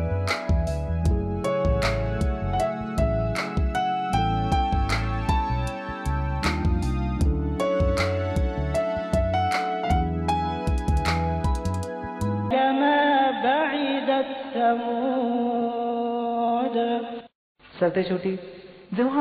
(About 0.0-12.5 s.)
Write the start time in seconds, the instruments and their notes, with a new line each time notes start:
Already playing: tine electric piano F#3 B3 D4 E4 G#4, analog synth pad B4 E5 G#5, synth bell D5, grand piano E5
0.11 fingered electric bass F#2
0.28 clap, closed hi-hat
0.49 fingered electric bass E2, kick
0.67 fingered electric bass D2, synth bell E5, open hi-hat
0.88 fingered electric bass E2
1.03 fingered electric bass F#1, tine electric piano F#3 A3, analog synth pad A3 F#5 E6, kick, closed hi-hat
1.07 tine electric piano C#3 E4
1.11 tine electric piano G#4
1.44 grand piano C#5, closed hi-hat
1.65 fingered electric bass A1, kick
1.83 fingered electric bass A1, synth bell E5, clap, closed hi-hat
2.21 kick, closed hi-hat
2.42 fingered electric bass F#1
2.53 grand piano F#5
2.60 grand piano E5, closed hi-hat
2.81 muted fingered electric bass stroke
2.97 fingered electric bass A1, tine electric piano F#3 A3 C#4 E4, grand piano E5, kick, closed hi-hat
3.01 tine electric piano G#4
3.36 clap, closed hi-hat
3.57 kick
3.74 grand piano F#5, synth bell F#6, closed hi-hat
4.10 fingered electric bass A1, tine electric piano G3 B3, analog synth pad C#5 G5 A5, grand piano G5, closed hi-hat
4.14 tine electric piano C4 E4
4.18 tine electric piano C#4 A4
4.52 grand piano G5, synth bell G5, kick, closed hi-hat
4.73 fingered electric bass G1, kick
4.90 fingered electric bass A1, clap, closed hi-hat
5.29 grand piano A5, synth bell B5, kick, closed hi-hat
5.50 fingered electric bass B1
5.67 closed hi-hat
5.88 muted fingered electric bass stroke
6.06 fingered electric bass C#2, closed hi-hat
6.42 fingered electric bass D#2, tine electric piano G3 D4 D#4 F4, analog synth pad F5 D#6, clap, closed hi-hat
6.46 tine electric piano A#3
6.65 fingered electric bass F2, kick
6.82 fingered electric bass C2, synth bell A5, open hi-hat
7.18 fingered electric bass D2, tine electric piano F#3 C#4, analog synth pad A4 E5 F#5, kick, closed hi-hat
7.22 tine electric piano D4 E4
7.26 tine electric piano A4
7.60 grand piano C#5, closed hi-hat
7.80 fingered electric bass F#2, kick
7.98 fingered electric bass F#2, clap, closed hi-hat
8.36 kick, closed hi-hat
8.58 fingered electric bass D2
8.74 grand piano E5, closed hi-hat
8.96 muted fingered electric bass stroke
9.13 fingered electric bass F#2, grand piano E5, kick, closed hi-hat
9.34 grand piano F#5
9.52 clap, closed hi-hat
9.83 tine electric piano F#3, grand piano F5
9.89 fingered electric bass E2, tine electric piano B3 D4 E4, analog synth pad B4 G#5, grand piano F#5, kick, closed hi-hat
9.95 tine electric piano G#4
10.28 grand piano G#5, synth bell G#5, closed hi-hat
10.67 kick, closed hi-hat
10.78 closed hi-hat
10.88 fingered electric bass D2, kick, closed hi-hat
10.97 closed hi-hat
11.06 fingered electric bass E2, clap, closed hi-hat
11.44 synth bell B5, kick, closed hi-hat
11.55 closed hi-hat
11.65 fingered electric bass F#2, closed hi-hat
11.74 closed hi-hat
11.83 closed hi-hat
12.04 muted fingered electric bass stroke
12.21 fingered electric bass G#2, synth bell B5, closed hi-hat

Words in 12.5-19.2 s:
كما بعدت ثمود सरते शेवटी जेव्हा